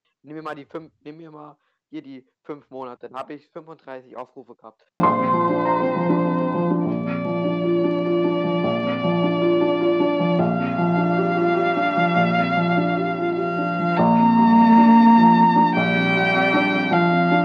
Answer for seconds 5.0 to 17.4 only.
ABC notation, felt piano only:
X:1
M:3/4
L:1/16
Q:1/4=102
K:Bb
V:1 name="Felt piano"
c'4 b4 z4 | z12 | z12 | z12 |
z12 | z12 | z12 |]
V:2 name="Felt piano" clef=bass
B,,, C F, D2 C F, D F,, C F, D | (3B,,,2 F,,2 F,2 (3D2 F2 D2 (3F2 D2 F,2 | (3B,,,2 F,,2 F,2 (3D2 F2 D2 (3F2 D2 F,2 | (3B,,,2 F,,2 F,2 (3D2 G2 F2 (3G2 D2 F,2 |
(3B,,,2 F,,2 F,2 (3D2 G2 F2 (3G2 D2 F,2 | (3B,,,2 F,,2 G,,2 (3F,,2 D2 F,,2 (3F,2 F,,2 D2 | (3B,,,2 F,,2 G,,2 (3F,,2 D2 F,,2 (3F,2 F,,2 D2 |]